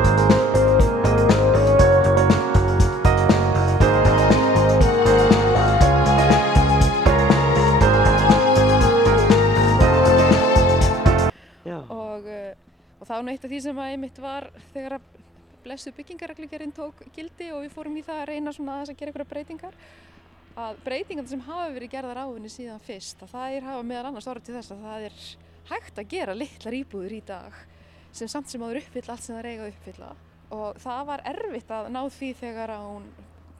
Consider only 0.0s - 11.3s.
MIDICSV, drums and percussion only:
0, 0, Header, 1, 2, 480
1, 0, Start_track
1, 0, Tempo, 500542
1, 1726, Time_signature, 4, 2, 24, 8
1, 10834, End_track
2, 0, Start_track
2, 0, Title_t, "Drums"
2, 41, Note_on_c, 9, 36, 79
2, 42, Note_on_c, 9, 42, 71
2, 136, Note_off_c, 9, 36, 0
2, 138, Note_off_c, 9, 42, 0
2, 168, Note_on_c, 9, 42, 58
2, 264, Note_off_c, 9, 42, 0
2, 284, Note_on_c, 9, 38, 108
2, 380, Note_off_c, 9, 38, 0
2, 403, Note_on_c, 9, 42, 35
2, 499, Note_off_c, 9, 42, 0
2, 525, Note_on_c, 9, 42, 76
2, 621, Note_off_c, 9, 42, 0
2, 649, Note_on_c, 9, 42, 43
2, 745, Note_off_c, 9, 42, 0
2, 763, Note_on_c, 9, 36, 101
2, 771, Note_on_c, 9, 42, 87
2, 859, Note_off_c, 9, 36, 0
2, 867, Note_off_c, 9, 42, 0
2, 1005, Note_on_c, 9, 42, 68
2, 1101, Note_off_c, 9, 42, 0
2, 1128, Note_on_c, 9, 42, 49
2, 1224, Note_off_c, 9, 42, 0
2, 1241, Note_on_c, 9, 38, 113
2, 1337, Note_off_c, 9, 38, 0
2, 1362, Note_on_c, 9, 42, 29
2, 1458, Note_off_c, 9, 42, 0
2, 1484, Note_on_c, 9, 46, 61
2, 1580, Note_off_c, 9, 46, 0
2, 1601, Note_on_c, 9, 42, 53
2, 1697, Note_off_c, 9, 42, 0
2, 1718, Note_on_c, 9, 42, 79
2, 1721, Note_on_c, 9, 36, 92
2, 1814, Note_off_c, 9, 42, 0
2, 1817, Note_off_c, 9, 36, 0
2, 1843, Note_on_c, 9, 42, 36
2, 1938, Note_off_c, 9, 42, 0
2, 1957, Note_on_c, 9, 42, 63
2, 2053, Note_off_c, 9, 42, 0
2, 2082, Note_on_c, 9, 42, 58
2, 2178, Note_off_c, 9, 42, 0
2, 2204, Note_on_c, 9, 38, 106
2, 2300, Note_off_c, 9, 38, 0
2, 2440, Note_on_c, 9, 42, 70
2, 2445, Note_on_c, 9, 36, 94
2, 2536, Note_off_c, 9, 42, 0
2, 2541, Note_off_c, 9, 36, 0
2, 2569, Note_on_c, 9, 42, 47
2, 2665, Note_off_c, 9, 42, 0
2, 2681, Note_on_c, 9, 38, 33
2, 2683, Note_on_c, 9, 36, 99
2, 2684, Note_on_c, 9, 42, 93
2, 2777, Note_off_c, 9, 38, 0
2, 2779, Note_off_c, 9, 36, 0
2, 2780, Note_off_c, 9, 42, 0
2, 2803, Note_on_c, 9, 42, 30
2, 2899, Note_off_c, 9, 42, 0
2, 2921, Note_on_c, 9, 42, 64
2, 2923, Note_on_c, 9, 36, 94
2, 3017, Note_off_c, 9, 42, 0
2, 3018, Note_off_c, 9, 36, 0
2, 3042, Note_on_c, 9, 42, 46
2, 3138, Note_off_c, 9, 42, 0
2, 3159, Note_on_c, 9, 38, 106
2, 3255, Note_off_c, 9, 38, 0
2, 3281, Note_on_c, 9, 42, 29
2, 3377, Note_off_c, 9, 42, 0
2, 3403, Note_on_c, 9, 46, 56
2, 3499, Note_off_c, 9, 46, 0
2, 3529, Note_on_c, 9, 42, 52
2, 3625, Note_off_c, 9, 42, 0
2, 3647, Note_on_c, 9, 36, 98
2, 3652, Note_on_c, 9, 42, 91
2, 3743, Note_off_c, 9, 36, 0
2, 3747, Note_off_c, 9, 42, 0
2, 3771, Note_on_c, 9, 42, 34
2, 3867, Note_off_c, 9, 42, 0
2, 3883, Note_on_c, 9, 42, 60
2, 3884, Note_on_c, 9, 36, 81
2, 3979, Note_off_c, 9, 42, 0
2, 3980, Note_off_c, 9, 36, 0
2, 4007, Note_on_c, 9, 42, 60
2, 4103, Note_off_c, 9, 42, 0
2, 4127, Note_on_c, 9, 38, 105
2, 4223, Note_off_c, 9, 38, 0
2, 4250, Note_on_c, 9, 42, 39
2, 4346, Note_off_c, 9, 42, 0
2, 4370, Note_on_c, 9, 42, 74
2, 4466, Note_off_c, 9, 42, 0
2, 4498, Note_on_c, 9, 42, 49
2, 4594, Note_off_c, 9, 42, 0
2, 4609, Note_on_c, 9, 36, 99
2, 4613, Note_on_c, 9, 42, 89
2, 4705, Note_off_c, 9, 36, 0
2, 4709, Note_off_c, 9, 42, 0
2, 4732, Note_on_c, 9, 42, 30
2, 4828, Note_off_c, 9, 42, 0
2, 4852, Note_on_c, 9, 42, 63
2, 4948, Note_off_c, 9, 42, 0
2, 4969, Note_on_c, 9, 42, 50
2, 5065, Note_off_c, 9, 42, 0
2, 5089, Note_on_c, 9, 38, 112
2, 5185, Note_off_c, 9, 38, 0
2, 5328, Note_on_c, 9, 46, 59
2, 5424, Note_off_c, 9, 46, 0
2, 5446, Note_on_c, 9, 42, 52
2, 5541, Note_off_c, 9, 42, 0
2, 5569, Note_on_c, 9, 36, 97
2, 5569, Note_on_c, 9, 42, 84
2, 5664, Note_off_c, 9, 36, 0
2, 5665, Note_off_c, 9, 42, 0
2, 5808, Note_on_c, 9, 42, 69
2, 5904, Note_off_c, 9, 42, 0
2, 5928, Note_on_c, 9, 42, 60
2, 6024, Note_off_c, 9, 42, 0
2, 6045, Note_on_c, 9, 38, 101
2, 6141, Note_off_c, 9, 38, 0
2, 6282, Note_on_c, 9, 42, 70
2, 6290, Note_on_c, 9, 36, 90
2, 6378, Note_off_c, 9, 42, 0
2, 6386, Note_off_c, 9, 36, 0
2, 6414, Note_on_c, 9, 42, 52
2, 6510, Note_off_c, 9, 42, 0
2, 6531, Note_on_c, 9, 36, 101
2, 6534, Note_on_c, 9, 42, 92
2, 6627, Note_off_c, 9, 36, 0
2, 6630, Note_off_c, 9, 42, 0
2, 6652, Note_on_c, 9, 42, 35
2, 6748, Note_off_c, 9, 42, 0
2, 6770, Note_on_c, 9, 36, 91
2, 6770, Note_on_c, 9, 42, 66
2, 6866, Note_off_c, 9, 36, 0
2, 6866, Note_off_c, 9, 42, 0
2, 6890, Note_on_c, 9, 42, 51
2, 6986, Note_off_c, 9, 42, 0
2, 7002, Note_on_c, 9, 38, 108
2, 7098, Note_off_c, 9, 38, 0
2, 7241, Note_on_c, 9, 46, 65
2, 7337, Note_off_c, 9, 46, 0
2, 7364, Note_on_c, 9, 42, 53
2, 7460, Note_off_c, 9, 42, 0
2, 7488, Note_on_c, 9, 36, 95
2, 7488, Note_on_c, 9, 42, 83
2, 7584, Note_off_c, 9, 36, 0
2, 7584, Note_off_c, 9, 42, 0
2, 7608, Note_on_c, 9, 42, 37
2, 7704, Note_off_c, 9, 42, 0
2, 7721, Note_on_c, 9, 42, 65
2, 7726, Note_on_c, 9, 36, 75
2, 7817, Note_off_c, 9, 42, 0
2, 7822, Note_off_c, 9, 36, 0
2, 7843, Note_on_c, 9, 42, 62
2, 7939, Note_off_c, 9, 42, 0
2, 7958, Note_on_c, 9, 38, 116
2, 8054, Note_off_c, 9, 38, 0
2, 8203, Note_on_c, 9, 42, 77
2, 8299, Note_off_c, 9, 42, 0
2, 8331, Note_on_c, 9, 42, 52
2, 8427, Note_off_c, 9, 42, 0
2, 8447, Note_on_c, 9, 36, 92
2, 8447, Note_on_c, 9, 42, 106
2, 8543, Note_off_c, 9, 36, 0
2, 8543, Note_off_c, 9, 42, 0
2, 8680, Note_on_c, 9, 42, 64
2, 8776, Note_off_c, 9, 42, 0
2, 8801, Note_on_c, 9, 42, 49
2, 8897, Note_off_c, 9, 42, 0
2, 8918, Note_on_c, 9, 38, 108
2, 9014, Note_off_c, 9, 38, 0
2, 9040, Note_on_c, 9, 42, 32
2, 9135, Note_off_c, 9, 42, 0
2, 9160, Note_on_c, 9, 46, 65
2, 9256, Note_off_c, 9, 46, 0
2, 9285, Note_on_c, 9, 42, 52
2, 9381, Note_off_c, 9, 42, 0
2, 9400, Note_on_c, 9, 42, 86
2, 9405, Note_on_c, 9, 36, 102
2, 9496, Note_off_c, 9, 42, 0
2, 9501, Note_off_c, 9, 36, 0
2, 9525, Note_on_c, 9, 42, 38
2, 9621, Note_off_c, 9, 42, 0
2, 9640, Note_on_c, 9, 42, 70
2, 9735, Note_off_c, 9, 42, 0
2, 9766, Note_on_c, 9, 42, 60
2, 9862, Note_off_c, 9, 42, 0
2, 9886, Note_on_c, 9, 38, 109
2, 9981, Note_off_c, 9, 38, 0
2, 10000, Note_on_c, 9, 42, 38
2, 10096, Note_off_c, 9, 42, 0
2, 10122, Note_on_c, 9, 42, 77
2, 10127, Note_on_c, 9, 36, 93
2, 10218, Note_off_c, 9, 42, 0
2, 10223, Note_off_c, 9, 36, 0
2, 10250, Note_on_c, 9, 42, 51
2, 10346, Note_off_c, 9, 42, 0
2, 10366, Note_on_c, 9, 36, 94
2, 10369, Note_on_c, 9, 42, 104
2, 10462, Note_off_c, 9, 36, 0
2, 10465, Note_off_c, 9, 42, 0
2, 10488, Note_on_c, 9, 42, 36
2, 10584, Note_off_c, 9, 42, 0
2, 10604, Note_on_c, 9, 42, 62
2, 10605, Note_on_c, 9, 36, 91
2, 10700, Note_off_c, 9, 42, 0
2, 10701, Note_off_c, 9, 36, 0
2, 10724, Note_on_c, 9, 42, 58
2, 10820, Note_off_c, 9, 42, 0
2, 10834, End_track
0, 0, End_of_file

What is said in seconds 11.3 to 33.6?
og, eh, og það var nú eitt af því sem að einmitt var þegar að blessu byggingarreglingarinn tók gildi og við fórum í það að reyna svona að gera einhverja breytingar. Að breytingarna sem hafa verið gerðar ávinni síðan fyrst að það er hafa meðal annars orðið til þess að það er hægt að gera litlar íbúður í dag sem samt sem áður uppfylla allt sem það reyga uppfylla. Og það var erfitt að ná því þegar hún